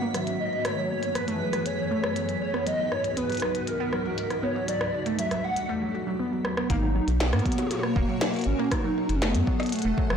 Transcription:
Already playing: ambient pad G#2 D#3 A#3 B3 C#4 F#4, soft synth lead F#5, synth texture B6
0.02 synth pluck A#3
0.14 synth pluck F#3, soft synth lead E5, cross-stick, closed hi-hat
0.27 synth pluck F#3, closed hi-hat
0.40 soft synth lead D#5
0.65 ambient pad F#2 E3 A3 G#4, synth pluck A3, soft synth lead C#5, cross-stick, closed hi-hat
0.78 synth pluck F#3
0.90 synth pluck F#3, soft synth lead C#5
1.03 closed hi-hat
1.15 soft synth lead B4, cross-stick, closed hi-hat
1.28 synth pluck A3, closed hi-hat
1.41 synth pluck F#3, soft synth lead B4
1.53 synth pluck F#3, cross-stick, closed hi-hat
1.66 soft synth lead C#5, closed hi-hat
1.91 synth pluck A3
2.04 synth pluck F#3, cross-stick
2.16 synth pluck F#3, closed hi-hat
2.29 closed hi-hat
2.41 ambient pad C#2 G#2 D#4 F#4, soft synth lead C#5
2.54 synth pluck B3, cross-stick
2.67 synth pluck F#3, soft synth lead D#5, closed hi-hat
2.79 synth pluck F#3
2.92 soft synth lead C#5, cross-stick
3.04 closed hi-hat
3.17 synth pluck B3, soft synth lead B4, closed hi-hat
3.30 synth pluck F#3, closed hi-hat
3.32 closed hi-hat
3.35 closed hi-hat
3.37 closed hi-hat
3.40 synth pluck F#3, cross-stick, closed hi-hat
3.55 closed hi-hat
3.67 soft synth lead A#4, closed hi-hat
3.80 synth pluck B3
3.93 synth pluck F#3, cross-stick
4.05 synth pluck F#3
4.18 closed hi-hat
4.30 cross-stick, closed hi-hat
4.43 synth pluck B3, soft synth lead C#5
4.56 synth pluck F#3
4.68 ambient pad E2 B2 G3 A3 D4, synth pluck F#3, soft synth lead D5, closed hi-hat
4.81 cross-stick
5.06 synth pluck A3, closed hi-hat
5.19 synth pluck F#3, soft synth lead E5, closed hi-hat
5.31 synth pluck F#3, cross-stick, closed hi-hat
5.44 soft synth lead F#5
5.56 closed hi-hat
5.69 synth pluck A3
5.82 synth pluck F#3
5.94 synth pluck F#4
6.07 synth pluck F#3
6.19 synth pluck B3
6.32 synth pluck F#3
6.45 synth pluck F#3, cross-stick
6.57 synth pluck B3, cross-stick
6.70 analog synth bass G#1, ambient pad B2 F#4 A#4 C#5, synth pluck A#3, soft synth lead D#4, kick, closed hi-hat
6.82 synth pluck F#3
6.95 synth pluck F#3
7.08 analog synth bass B1, closed hi-hat
7.20 soft synth lead B3, snare, closed hi-hat
7.33 analog synth bass G#2, synth pluck A#3, cross-stick, closed hi-hat
7.39 closed hi-hat
7.45 synth pluck F#3, kick, closed hi-hat
7.52 closed hi-hat
7.58 synth pluck F#3, closed hi-hat, high tom
7.62 high tom
7.67 high tom
7.71 soft synth lead A#3, closed hi-hat, high tom
7.75 high tom
7.79 high tom
7.83 cross-stick
7.96 analog synth bass D#1, synth pluck A#3, kick
8.09 synth pluck F#3
8.21 synth pluck F#3, cross-stick, snare, closed hi-hat
8.34 closed hi-hat
8.36 closed hi-hat
8.39 closed hi-hat
8.41 closed hi-hat
8.44 analog synth bass G#1, soft synth lead C#4, closed hi-hat
8.59 synth pluck A#3
8.71 synth pluck F#3, soft synth lead D#4, ambient pad G#4 A4 F#5, kick, cross-stick, closed hi-hat
8.84 synth pluck F#3
9.09 analog synth bass F#1, closed hi-hat
9.15 soft synth lead C#4
9.22 synth pluck A3, soft synth lead B3, cross-stick, snare, closed hi-hat
9.35 analog synth bass F#2, synth pluck F#3, closed hi-hat
9.47 synth pluck F#3, kick
9.60 cross-stick, closed hi-hat
9.63 closed hi-hat
9.66 closed hi-hat
9.69 closed hi-hat
9.72 soft synth lead A3, closed hi-hat
9.76 closed hi-hat
9.79 closed hi-hat
9.82 analog synth bass E1, synth pluck A3, closed hi-hat
9.98 synth pluck F#3, kick
10.10 analog synth bass F#1, synth pluck F#3, cross-stick

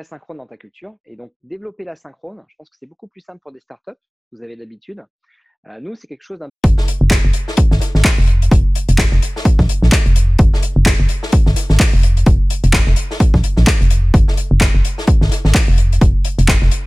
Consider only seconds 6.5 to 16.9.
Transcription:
6.64 fm bass F#1, kick, closed hi-hat
6.78 snare
6.88 closed hi-hat
7.01 fm bass F#1
7.10 kick, snare, clap, closed hi-hat
7.25 fm bass F#1
7.33 closed hi-hat
7.48 snare
7.57 kick, closed hi-hat
7.71 fm bass G#1, snare
7.81 snare, closed hi-hat
7.95 fm bass G#1, snare
8.05 kick, snare, clap, open hi-hat
8.18 fm bass F1
8.27 closed hi-hat
8.42 closed hi-hat
8.51 fm bass F1, kick, closed hi-hat
8.75 closed hi-hat
8.89 fm bass F1, closed hi-hat
8.98 kick, snare, clap, closed hi-hat
9.12 fm bass F1, snare
9.22 closed hi-hat
9.36 snare
9.45 kick, closed hi-hat
9.58 fm bass A#1, kick, snare
9.69 closed hi-hat
9.82 fm bass A#1, snare
9.92 kick, snare, clap, closed hi-hat
10.06 fm bass F1, closed hi-hat
10.16 closed hi-hat
10.39 fm bass F#1, kick, closed hi-hat
10.54 snare
10.62 closed hi-hat
10.76 fm bass F#1
10.85 kick, snare, clap, closed hi-hat
11.00 fm bass F#1
11.09 closed hi-hat
11.23 snare
11.32 kick, closed hi-hat
11.46 fm bass G#1, snare
11.56 snare, closed hi-hat
11.70 fm bass G#1, snare
11.79 kick, snare, clap, open hi-hat
11.93 fm bass F1
12.03 closed hi-hat
12.17 closed hi-hat
12.26 fm bass F1, kick, closed hi-hat
12.50 closed hi-hat
12.64 fm bass F1, closed hi-hat
12.73 kick, snare, clap, closed hi-hat
12.86 fm bass F1, snare
12.96 closed hi-hat
13.11 snare
13.20 kick, closed hi-hat
13.34 fm bass A#1, kick, snare
13.44 closed hi-hat
13.57 fm bass A#1, snare
13.67 kick, snare, clap, closed hi-hat
13.81 fm bass F1, closed hi-hat
13.90 closed hi-hat
14.14 fm bass F#1, kick, closed hi-hat
14.28 snare
14.37 closed hi-hat
14.51 fm bass F#1
14.61 kick, snare, clap, closed hi-hat
14.74 fm bass F#1
14.85 closed hi-hat
14.98 snare
15.07 kick, closed hi-hat
15.21 fm bass G#1, snare
15.31 snare, closed hi-hat
15.45 fm bass G#1, snare
15.54 kick, snare, clap, open hi-hat
15.68 fm bass F1
15.78 closed hi-hat
15.92 closed hi-hat
16.01 fm bass F1, kick, closed hi-hat
16.25 closed hi-hat
16.38 fm bass F1, closed hi-hat
16.48 kick, snare, clap, closed hi-hat
16.62 fm bass F1, snare
16.71 closed hi-hat

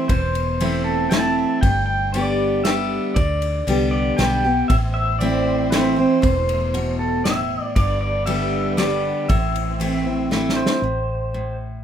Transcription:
0.08 fingered electric bass E1, steel-string acoustic guitar E2, pedal steel guitar C5, kick, ride
0.35 ride
0.60 steel-string acoustic guitar E3 A3 C4 E4, ride
0.84 pedal steel guitar A4
1.10 steel-string acoustic guitar E3 A3 C4 E4, pedal steel guitar A5, snare, ride
1.61 fingered electric bass G1, steel-string acoustic guitar G2, pedal steel guitar G5, kick, ride
1.86 pedal steel guitar G5
2.13 steel-string acoustic guitar D3 G3 B3 G4, pedal steel guitar D5, ride
2.64 steel-string acoustic guitar D3 G3 B3 G4, pedal steel guitar E5, snare, ride
3.14 fingered electric bass D2, steel-string acoustic guitar D3, pedal steel guitar D5, kick, ride
3.42 ride
3.67 fingered electric bass C2, steel-string acoustic guitar D3 G3 B3 G4, ride
3.91 pedal steel guitar D5
4.17 fingered electric bass B1, steel-string acoustic guitar D3 G3 B3 G4, pedal steel guitar G5, snare, ride
4.44 steel-string acoustic guitar B3 G4
4.68 fingered electric bass A1, steel-string acoustic guitar A2, string section E3 A3 C5, pedal steel guitar E5, kick, ride
4.94 pedal steel guitar E5
5.19 steel-string acoustic guitar E3 A3 C4, pedal steel guitar D5, ride
5.23 steel-string acoustic guitar E4
5.70 steel-string acoustic guitar E3 A3 C4 E4, pedal steel guitar C5, snare, ride
5.96 steel-string acoustic guitar C4 E4
6.22 fingered electric bass E1, steel-string acoustic guitar E2, pedal steel guitar C5, kick, ride
6.49 ride
6.74 steel-string acoustic guitar B2, ride
6.99 pedal steel guitar A4
7.24 steel-string acoustic guitar A2, pedal steel guitar E5, snare, ride
7.75 fingered electric bass G1, steel-string acoustic guitar G2, string section D3 G3 B3, pedal steel guitar D5, kick, ride
8.01 pedal steel guitar D5
8.26 steel-string acoustic guitar D3 G3 B3 G4, pedal steel guitar E5, ride
8.77 steel-string acoustic guitar D3 G3 B3 G4, pedal steel guitar D5, snare, ride
9.29 fingered electric bass A1, steel-string acoustic guitar A2, string section E3 A3 C4, pedal steel guitar E5, kick, ride
9.56 ride
9.80 steel-string acoustic guitar E3 A3 C4 E4, ride
10.05 steel-string acoustic guitar C4 E4
10.31 steel-string acoustic guitar E3 A3 C4 E4, snare
10.49 snare
10.56 pedal steel guitar C5
10.66 snare
10.82 fingered electric bass A1, steel-string acoustic guitar A2
11.34 steel-string acoustic guitar A2

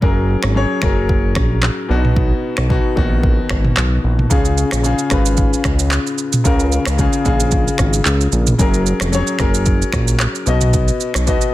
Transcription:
0.01 analog synth bass F#1, grand piano F#3 C#4 G#4 A#4, kick
0.43 analog synth bass G#1, finger snap, cross-stick
0.54 grand piano F#3 C#4 G#4 C#5
0.82 analog synth bass F#1, grand piano F#3 C#4 G#4 A#4, finger snap, kick, cross-stick
1.09 kick
1.35 analog synth bass A#1, finger snap, kick, cross-stick
1.62 finger snap, cross-stick, clap
1.88 analog synth bass B1, grand piano B2 B3 D4 F#4
1.96 grand piano D#4
2.05 mid tom
2.16 kick
2.57 analog synth bass B1, finger snap, cross-stick
2.69 grand piano B2 B3 D#4 F#4, kick
2.96 analog synth bass A#1, grand piano D#3 B3 D#4 F#4, kick
3.23 kick
3.49 analog synth bass G#1, finger snap, kick, cross-stick
3.65 mid tom
3.76 analog synth bass B1, finger snap, cross-stick, clap
4.04 analog synth bass A#1
4.19 mid tom
4.30 analog synth bass C#2, grand piano C#3 C#4 F4 G#4, kick, shaker
4.45 shaker
4.58 shaker
4.71 analog synth bass A#1, finger snap, cross-stick, shaker
4.83 grand piano C#3 C#4 F4 G#4, shaker
4.99 shaker
5.10 analog synth bass G#1, grand piano C#3 C#4 F4 B4, finger snap, kick, cross-stick, shaker
5.26 shaker
5.37 kick, shaker
5.53 shaker
5.64 analog synth bass C#2, finger snap, kick, cross-stick, shaker
5.79 shaker
5.91 finger snap, cross-stick, clap, shaker
6.07 shaker
6.18 shaker
6.33 mid tom, shaker
6.44 analog synth bass C#2, grand piano C#3 C#4 F4 A#4, kick, shaker
6.60 shaker
6.72 shaker
6.85 analog synth bass C#2, finger snap, cross-stick, shaker
6.98 grand piano C#3 C#4 F4 G#4, kick, shaker
7.13 shaker
7.24 analog synth bass A#1, grand piano C#3 C#4 F4 G#4, kick, shaker
7.40 shaker
7.51 kick, shaker
7.68 shaker
7.78 analog synth bass G#1, finger snap, kick, cross-stick, shaker
7.93 shaker
8.05 analog synth bass C#2, clap, shaker
8.21 shaker
8.32 analog synth bass A#1, shaker
8.47 mid tom, shaker
8.58 analog synth bass F#1, grand piano F#3 C#4 G#4 A#4, kick, shaker
8.74 shaker
8.86 shaker
9.00 analog synth bass F1, finger snap, cross-stick, shaker
9.12 grand piano F#3 C#4 G#4 C#5, shaker
9.27 shaker
9.38 analog synth bass F#1, grand piano F#3 C#4 G#4 A#4, finger snap, kick, cross-stick, shaker
9.54 shaker
9.66 kick, shaker
9.82 shaker
9.93 analog synth bass A#1, finger snap, kick, cross-stick, shaker
10.08 shaker
10.19 finger snap, cross-stick, clap, shaker
10.35 shaker
10.46 analog synth bass B1, grand piano B2 B3 F#4 D#5, shaker
10.61 mid tom, shaker
10.73 kick, shaker
10.88 shaker
11.00 shaker
11.14 analog synth bass B1, finger snap, cross-stick, shaker
11.26 grand piano B2 B3 F#4 D#5, kick, shaker
11.41 shaker

